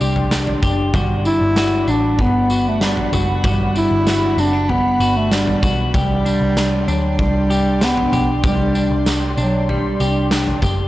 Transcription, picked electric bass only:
0.01 C2
0.63 F#1
0.94 G1
1.41 G1
1.88 A1
2.19 G1
3.13 F#1
3.44 G1
3.91 G1
4.37 F#1
5.00 G1
5.63 B1
5.94 C2
6.41 C2
6.87 D2
7.19 C2
8.13 B1
8.44 C2
8.91 C2
9.37 B1
10.00 C2
10.63 F#1

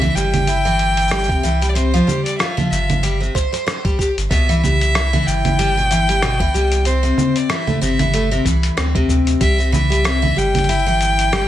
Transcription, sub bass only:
Already playing: C2
0.15 G1
1.43 C2
2.72 G1
4.18 G1
4.31 C2
5.27 G1
6.55 C2
7.82 G1
8.45 C2
8.78 D2
9.41 C2
10.37 G1

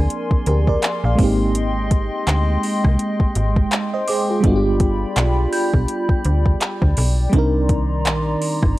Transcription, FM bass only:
0.31 D2
0.47 D2
1.04 A#1
1.19 G#1
2.27 D2
2.85 C2
3.20 G#1
3.36 G#1
4.44 G1
5.17 B1
5.74 B1
6.09 D2
6.25 D2
6.82 D2
6.98 B1
7.33 C2
8.06 A#1
8.63 G1

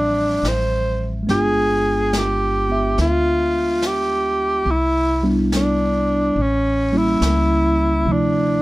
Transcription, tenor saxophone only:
Already playing: D4
0.48 C5
1.31 G#4
2.18 G4
3.01 F4
3.87 G4
4.71 E4
5.56 D4
6.42 C#4
6.98 E4
8.13 D4

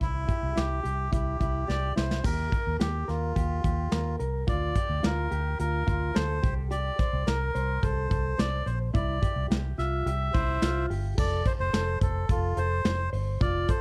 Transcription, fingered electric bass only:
0.01 C2
0.43 C2
0.57 C2
0.85 C2
1.13 C2
1.41 C2
1.69 C2
1.97 C2
2.25 D#2
2.67 D#2
2.80 D#2
3.09 D#2
3.36 D#2
3.64 D#2
3.92 D#2
4.20 C2
4.48 D2
4.90 D2
5.04 D2
5.32 D2
5.60 D2
5.88 D2
6.16 D2
6.44 C2
7.13 C2
7.27 C2
7.55 C2
7.83 C2
8.11 C2
8.39 C2
8.66 A#1
8.95 C2
9.36 C2
9.50 C2
9.78 C2
10.06 C2
10.35 C2
10.62 C2
10.90 G1
11.18 F1
11.60 F1
11.73 F1
12.01 F1
12.30 F1
12.57 F1
12.85 F1
13.13 G1
13.41 F1

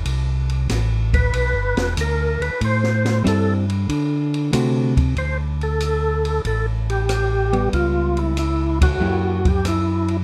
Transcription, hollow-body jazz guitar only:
3.24 G3 C4 E4
4.53 D3 A3 C4 F#4
7.53 G3 B3
9.00 F#3 A#3 E4 G4

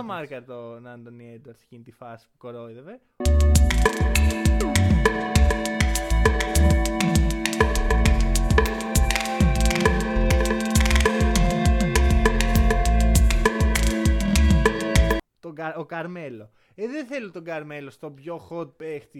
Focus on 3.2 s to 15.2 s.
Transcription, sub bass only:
3.25 D2
3.70 A1
4.15 D2
4.75 F#2
5.35 D2
6.10 A1
6.56 D2
7.76 D1
7.90 A1
8.06 F1
8.51 C2
8.95 F1
9.56 A1
10.16 F1
10.91 C2
11.36 F1
11.96 C2
12.10 F1
12.86 A1
13.31 E1
13.76 A1
14.35 C#2
14.96 A1

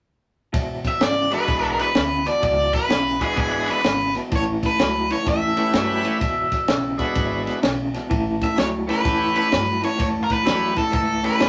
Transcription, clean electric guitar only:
0.53 E2 B2
1.01 E2 C#3
1.31 E2 B2
1.48 E2 B2
1.95 E2 C#3
2.25 E2 B2
2.42 E2 B2
2.89 E2 C#3
3.20 E2 B2
3.36 E2 B2
3.84 E2 C#3
4.15 E2 B2
4.31 A2 E3
4.80 A2 F#3
5.10 A2 E3
5.26 A2 E3
5.74 A2 F#3
6.04 A2 E3
6.20 E2 B2
6.68 E2 C#3
6.99 E2 B2
7.15 E2 B2
7.62 E2 C#3
7.94 E2 B2
8.10 A2 E3
8.56 A2 F#3
8.87 A2 E3
9.04 A2 E3
9.51 A2 F#3
9.81 A2 E3
9.97 A2 E3
10.45 A2 F#3
10.75 A2 E3
10.91 A2 E3
11.39 A2 F#3

